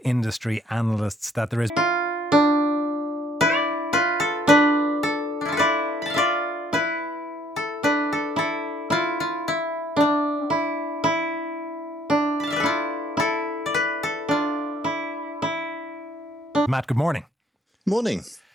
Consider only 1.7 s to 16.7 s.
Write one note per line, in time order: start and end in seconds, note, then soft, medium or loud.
1.70 2.31 D4 medium
1.70 1.82 E4 medium
1.76 3.47 F4 medium
2.32 4.47 D4 medium
3.41 3.99 E4 medium
3.41 5.01 D5 medium
3.93 5.66 F4 medium
3.93 4.48 B4 medium
4.20 5.03 A4 medium
4.47 6.90 D4 medium
4.47 5.57 B4 medium
5.03 5.52 A4 medium
5.41 7.84 D4 soft
5.45 6.16 E4 soft
5.45 6.20 F4 soft
5.52 7.43 A4 soft
5.57 6.22 E4 medium
5.57 6.73 B4 soft
5.57 6.17 D5 medium
6.02 7.31 A5 soft
6.02 7.19 B5 soft
6.10 7.63 E5 soft
6.10 7.54 F5 soft
6.16 6.79 F4 medium
6.16 7.78 D5 medium
6.73 8.36 E4 medium
6.73 7.84 B4 medium
7.56 8.12 A4 medium
7.83 9.96 D4 medium
7.83 9.62 B4 medium
8.13 8.38 A4 medium
8.36 8.90 E4 medium
8.36 10.29 A4 medium
8.90 10.50 E4 medium
8.90 9.20 F4 medium
9.20 9.54 F4 medium
9.48 11.74 E4 medium
9.96 12.09 D4 medium
10.01 10.50 D4 medium
10.50 12.43 B3 medium
10.50 11.03 E4 medium
11.04 12.63 E4 medium
12.10 14.28 D4 medium
12.40 13.69 A5 soft
12.40 13.57 B5 soft
12.47 12.72 E5 soft
12.47 13.92 F5 soft
12.52 13.74 B4 soft
12.52 13.65 D5 soft
12.60 13.17 E4 medium
12.60 13.19 A4 soft
12.66 14.31 F4 medium
13.17 14.84 E4 medium
13.17 14.03 A4 medium
13.66 15.26 D5 soft
13.74 15.52 B4 medium
14.03 15.94 A4 medium
14.28 16.54 D4 medium
14.28 14.78 F4 soft
14.78 16.50 E4 soft
14.84 15.42 E4 soft
15.42 16.66 E4 medium
16.55 16.66 D4 medium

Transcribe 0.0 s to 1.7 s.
industry analysts that there is.